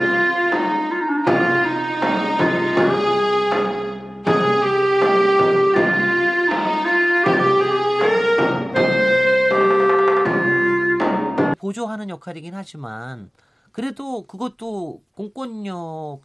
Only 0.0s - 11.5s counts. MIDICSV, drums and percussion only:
0, 0, Header, 1, 3, 480
1, 0, Start_track
1, 0, Tempo, 748130
1, 817, Time_signature, 4, 2, 24, 8
1, 7403, End_track
2, 0, Start_track
2, 0, Title_t, "Darbuka"
2, 96, Note_on_c, 9, 62, 24
2, 160, Note_off_c, 9, 62, 0
2, 213, Note_on_c, 9, 62, 26
2, 277, Note_off_c, 9, 62, 0
2, 334, Note_on_c, 9, 63, 64
2, 398, Note_off_c, 9, 63, 0
2, 576, Note_on_c, 9, 62, 25
2, 640, Note_off_c, 9, 62, 0
2, 813, Note_on_c, 9, 64, 97
2, 877, Note_off_c, 9, 64, 0
2, 935, Note_on_c, 9, 62, 27
2, 999, Note_off_c, 9, 62, 0
2, 1056, Note_on_c, 9, 62, 26
2, 1121, Note_off_c, 9, 62, 0
2, 1178, Note_on_c, 9, 62, 25
2, 1242, Note_off_c, 9, 62, 0
2, 1297, Note_on_c, 9, 63, 66
2, 1361, Note_off_c, 9, 63, 0
2, 1535, Note_on_c, 9, 64, 89
2, 1599, Note_off_c, 9, 64, 0
2, 1660, Note_on_c, 9, 62, 25
2, 1724, Note_off_c, 9, 62, 0
2, 1776, Note_on_c, 9, 64, 88
2, 1840, Note_off_c, 9, 64, 0
2, 2019, Note_on_c, 9, 62, 28
2, 2083, Note_off_c, 9, 62, 0
2, 2139, Note_on_c, 9, 62, 26
2, 2203, Note_off_c, 9, 62, 0
2, 2258, Note_on_c, 9, 63, 73
2, 2322, Note_off_c, 9, 63, 0
2, 2501, Note_on_c, 9, 62, 27
2, 2565, Note_off_c, 9, 62, 0
2, 2742, Note_on_c, 9, 64, 81
2, 2806, Note_off_c, 9, 64, 0
2, 2981, Note_on_c, 9, 62, 28
2, 3045, Note_off_c, 9, 62, 0
2, 3099, Note_on_c, 9, 62, 27
2, 3163, Note_off_c, 9, 62, 0
2, 3218, Note_on_c, 9, 63, 68
2, 3282, Note_off_c, 9, 63, 0
2, 3459, Note_on_c, 9, 64, 81
2, 3523, Note_off_c, 9, 64, 0
2, 3578, Note_on_c, 9, 62, 26
2, 3642, Note_off_c, 9, 62, 0
2, 3695, Note_on_c, 9, 64, 85
2, 3759, Note_off_c, 9, 64, 0
2, 3937, Note_on_c, 9, 62, 25
2, 4001, Note_off_c, 9, 62, 0
2, 4057, Note_on_c, 9, 62, 25
2, 4122, Note_off_c, 9, 62, 0
2, 4179, Note_on_c, 9, 63, 70
2, 4243, Note_off_c, 9, 63, 0
2, 4415, Note_on_c, 9, 62, 22
2, 4480, Note_off_c, 9, 62, 0
2, 4658, Note_on_c, 9, 64, 96
2, 4722, Note_off_c, 9, 64, 0
2, 4779, Note_on_c, 9, 62, 25
2, 4843, Note_off_c, 9, 62, 0
2, 4900, Note_on_c, 9, 62, 24
2, 4964, Note_off_c, 9, 62, 0
2, 5018, Note_on_c, 9, 62, 24
2, 5082, Note_off_c, 9, 62, 0
2, 5139, Note_on_c, 9, 63, 66
2, 5203, Note_off_c, 9, 63, 0
2, 5383, Note_on_c, 9, 64, 85
2, 5447, Note_off_c, 9, 64, 0
2, 5506, Note_on_c, 9, 62, 24
2, 5570, Note_off_c, 9, 62, 0
2, 5623, Note_on_c, 9, 64, 86
2, 5687, Note_off_c, 9, 64, 0
2, 5748, Note_on_c, 9, 62, 26
2, 5812, Note_off_c, 9, 62, 0
2, 5867, Note_on_c, 9, 62, 25
2, 5931, Note_off_c, 9, 62, 0
2, 5984, Note_on_c, 9, 62, 26
2, 6048, Note_off_c, 9, 62, 0
2, 6103, Note_on_c, 9, 63, 49
2, 6164, Note_on_c, 9, 62, 56
2, 6167, Note_off_c, 9, 63, 0
2, 6227, Note_on_c, 9, 63, 59
2, 6229, Note_off_c, 9, 62, 0
2, 6288, Note_on_c, 9, 62, 67
2, 6291, Note_off_c, 9, 63, 0
2, 6348, Note_on_c, 9, 63, 69
2, 6352, Note_off_c, 9, 62, 0
2, 6408, Note_on_c, 9, 62, 69
2, 6412, Note_off_c, 9, 63, 0
2, 6465, Note_on_c, 9, 63, 79
2, 6472, Note_off_c, 9, 62, 0
2, 6523, Note_on_c, 9, 62, 80
2, 6529, Note_off_c, 9, 63, 0
2, 6584, Note_on_c, 9, 64, 92
2, 6587, Note_off_c, 9, 62, 0
2, 6648, Note_off_c, 9, 64, 0
2, 6711, Note_on_c, 9, 62, 26
2, 6775, Note_off_c, 9, 62, 0
2, 7069, Note_on_c, 9, 63, 58
2, 7133, Note_off_c, 9, 63, 0
2, 7304, Note_on_c, 9, 64, 84
2, 7368, Note_off_c, 9, 64, 0
2, 7403, End_track
3, 0, Start_track
3, 0, Title_t, "Frame drum"
3, 336, Note_on_c, 9, 64, 67
3, 400, Note_off_c, 9, 64, 0
3, 815, Note_on_c, 9, 64, 91
3, 879, Note_off_c, 9, 64, 0
3, 1299, Note_on_c, 9, 64, 68
3, 1363, Note_off_c, 9, 64, 0
3, 1535, Note_on_c, 9, 64, 82
3, 1599, Note_off_c, 9, 64, 0
3, 1777, Note_on_c, 9, 64, 89
3, 1841, Note_off_c, 9, 64, 0
3, 2255, Note_on_c, 9, 64, 63
3, 2319, Note_off_c, 9, 64, 0
3, 2738, Note_on_c, 9, 64, 84
3, 2802, Note_off_c, 9, 64, 0
3, 3219, Note_on_c, 9, 64, 66
3, 3284, Note_off_c, 9, 64, 0
3, 3461, Note_on_c, 9, 64, 78
3, 3526, Note_off_c, 9, 64, 0
3, 3697, Note_on_c, 9, 64, 91
3, 3761, Note_off_c, 9, 64, 0
3, 4178, Note_on_c, 9, 64, 64
3, 4242, Note_off_c, 9, 64, 0
3, 4658, Note_on_c, 9, 64, 87
3, 4723, Note_off_c, 9, 64, 0
3, 5141, Note_on_c, 9, 64, 64
3, 5206, Note_off_c, 9, 64, 0
3, 5377, Note_on_c, 9, 64, 80
3, 5441, Note_off_c, 9, 64, 0
3, 5621, Note_on_c, 9, 64, 90
3, 5685, Note_off_c, 9, 64, 0
3, 6099, Note_on_c, 9, 64, 62
3, 6163, Note_off_c, 9, 64, 0
3, 6577, Note_on_c, 9, 64, 74
3, 6642, Note_off_c, 9, 64, 0
3, 7057, Note_on_c, 9, 64, 65
3, 7121, Note_off_c, 9, 64, 0
3, 7299, Note_on_c, 9, 64, 76
3, 7363, Note_off_c, 9, 64, 0
3, 7403, End_track
0, 0, End_of_file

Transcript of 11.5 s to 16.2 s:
보조하는 역할이긴 하지만 그래도 그것도 공권력